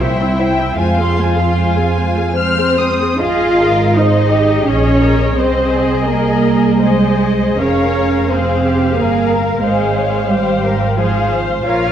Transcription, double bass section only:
0.00 0.78 C2 medium
0.78 2.93 F2 medium
3.20 4.63 G#1 medium
4.67 5.37 A#1 medium
5.37 7.56 C2 medium
7.61 8.94 F1 medium
8.97 9.63 G1 soft
9.63 11.61 G#1 medium
11.64 11.91 A#1 medium

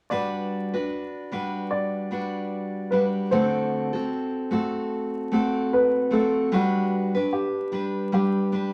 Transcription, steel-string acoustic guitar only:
0.11 0.73 G3 medium
0.11 0.73 D4 medium
0.11 0.73 F#4 medium
0.11 0.72 B4 medium
0.74 1.31 D4 soft
0.74 1.32 F#4 soft
0.74 1.31 B4 soft
1.32 2.10 G3 soft
1.32 2.11 D4 medium
1.32 2.12 F#4 soft
1.32 2.11 B4 medium
2.11 2.91 G3 soft
2.11 2.92 D4 soft
2.11 2.92 F#4 soft
2.11 2.92 B4 medium
2.92 3.32 G3 soft
2.92 3.32 D4 soft
2.92 3.31 F#4 soft
2.92 3.33 B4 medium
3.32 3.94 D3 medium
3.32 3.94 A3 medium
3.32 3.94 C4 medium
3.32 3.93 F#4 medium
3.32 3.92 A4 medium
3.93 4.51 C4 soft
3.93 4.50 F#4 soft
3.93 4.52 A4 medium
4.51 5.30 A3 medium
4.51 5.32 C4 soft
4.51 5.33 F#4 medium
4.51 5.33 A4 medium
5.32 6.09 A3 medium
5.32 6.10 C4 medium
5.32 6.12 F#4 medium
5.32 6.12 A4 medium
6.11 6.51 A3 soft
6.11 6.52 C4 medium
6.11 6.52 F#4 medium
6.11 6.53 A4 medium
6.52 7.15 G3 medium
6.52 7.15 D4 medium
6.52 7.15 F#4 medium
6.52 7.13 B4 medium
7.15 7.72 D4 soft
7.15 7.73 B4 medium
7.72 8.11 G3 soft
7.72 8.12 D4 soft
7.72 8.13 B4 medium
8.12 8.51 G3 medium
8.12 8.52 D4 medium
8.12 8.53 B4 medium
8.52 8.73 G3 soft
8.52 8.73 D4 medium
8.52 8.73 B4 medium

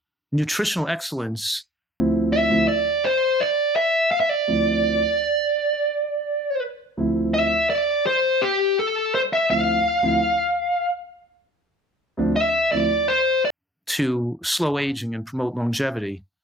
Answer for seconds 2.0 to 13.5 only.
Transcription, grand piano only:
2.00 2.47 D2 medium
2.00 2.47 F3 medium
2.00 2.47 C4 medium
2.00 2.48 E4 medium
2.50 2.63 D2 medium
2.50 2.63 F3 medium
2.50 2.63 C4 medium
2.50 2.64 E4 medium
4.48 4.98 D2 medium
4.48 4.98 F3 soft
4.48 4.98 C4 soft
4.48 4.98 E4 medium
6.97 7.48 D2 medium
6.97 7.48 F3 medium
6.97 7.49 C4 medium
6.97 7.49 E4 medium
9.49 9.75 D2 soft
9.49 9.75 F3 soft
9.49 9.75 C4 soft
9.49 9.75 E4 medium
10.02 10.16 D2 medium
10.02 10.16 F3 medium
10.02 10.16 C4 medium
10.02 10.17 E4 medium
12.17 12.31 D2 medium
12.17 12.31 F3 medium
12.17 12.31 C4 medium
12.17 12.31 D4 medium
12.73 12.85 D2 medium
12.73 12.85 F3 medium
12.73 12.85 C4 medium
12.73 12.86 E4 medium

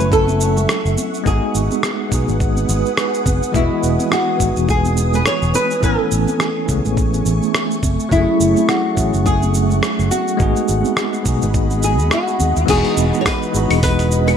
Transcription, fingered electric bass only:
0.00 0.65 F#1 medium
0.85 0.95 F#1 loud
1.26 1.39 G#1 medium
1.55 1.68 G#1 medium
2.12 2.25 B1 medium
2.28 2.65 G#1 medium
2.69 2.82 G#1 medium
3.26 3.39 F#1 medium
3.54 3.68 E1 medium
3.83 3.96 E1 medium
4.40 4.53 G#1 medium
4.57 5.22 E1 medium
5.42 5.52 E1 loud
5.83 5.96 A1 medium
6.12 6.25 A1 medium
6.69 6.82 C#2 medium
6.85 7.22 A1 medium
7.26 7.39 A1 loud
7.83 7.96 F#1 medium
8.12 8.25 F#1 medium
8.40 8.53 F#1 medium
8.97 9.10 A1 medium
9.14 9.79 F#1 medium
9.99 10.09 F#1 loud
10.40 10.53 G#1 loud
10.69 10.82 G#1 medium
11.26 11.39 B1 medium
11.42 11.99 G#1 medium
11.99 12.09 D#2 loud
12.40 12.53 D#2 medium
12.57 12.66 D#2 medium
12.69 12.82 E1 loud
12.97 13.10 E1 medium
13.54 13.68 G#1 medium
13.71 14.36 E1 medium

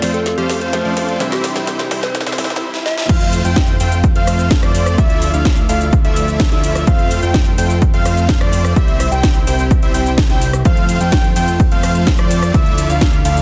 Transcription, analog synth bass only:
0.02 0.35 F2 loud
0.38 0.83 F2 loud
0.85 1.18 F2 loud
1.20 1.53 C2 medium
1.56 1.89 C2 loud
1.91 2.24 C2 loud
2.27 2.62 C2 loud
3.09 3.42 F2 medium
3.45 3.78 F2 medium
3.80 4.13 F2 loud
4.16 4.60 F2 medium
4.63 4.96 F2 loud
4.98 5.31 D2 medium
5.34 5.67 D2 loud
5.69 6.02 D2 loud
6.05 6.49 D2 loud
6.52 6.85 D2 loud
6.87 7.20 F2 loud
7.23 7.56 F2 medium
7.58 7.91 F2 loud
7.94 8.39 F2 loud
8.41 8.74 F2 loud
8.76 9.09 C2 loud
9.12 9.45 C2 medium
9.47 9.80 C2 loud
9.83 9.92 C2 loud
9.94 10.28 C2 loud
10.30 10.63 C2 loud
10.65 10.98 F2 loud
11.01 11.34 F2 loud
11.36 11.69 F2 loud
11.72 12.16 F2 loud
12.19 12.52 F2 loud
12.54 12.87 D2 loud
12.90 13.23 D2 loud
13.25 13.42 D2 loud

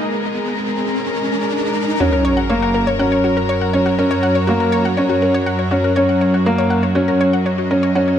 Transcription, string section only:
0.00 2.00 G#3 medium
0.00 2.73 G#4 medium
0.00 8.18 A#4 medium
0.00 2.00 D#5 medium
2.00 8.18 F#3 medium
2.13 8.18 F#4 medium
2.99 7.47 C#5 medium
7.32 8.18 D#5 medium

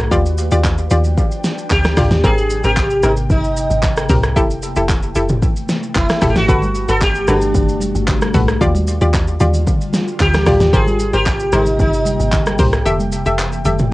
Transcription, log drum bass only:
0.00 0.10 B1 loud
0.12 0.50 D#2 loud
0.52 0.89 D#2 loud
0.91 1.17 D#2 loud
1.71 1.96 D2 loud
1.97 2.10 D2 loud
2.11 2.23 D#2 medium
2.24 2.63 G#1 loud
2.64 3.02 G#1 loud
3.04 3.29 G#1 loud
3.30 3.69 G1 loud
3.70 4.08 G#1 medium
4.10 4.38 C2 loud
4.36 4.75 F1 loud
4.77 5.14 F1 medium
5.16 5.41 F1 loud
5.96 6.09 F1 loud
6.22 6.35 F1 loud
6.36 6.48 G1 loud
6.49 6.87 G1 loud
6.89 7.27 G1 loud
7.28 7.54 G1 loud
7.55 7.94 F#1 loud
7.95 8.33 G1 medium
8.34 8.60 B1 loud
8.61 9.00 D#2 loud
9.01 9.39 D#2 loud
9.41 9.66 D#2 loud
10.21 10.46 D2 loud
10.47 10.60 D2 loud
10.61 10.73 D#2 medium
10.73 11.12 G#1 loud
11.14 11.51 G#1 medium
11.53 11.78 G#1 loud
11.80 12.18 G1 loud
12.20 12.58 G#1 loud
12.59 12.85 C2 loud
12.86 13.24 F1 loud
13.26 13.64 F1 medium
13.65 13.91 F1 loud

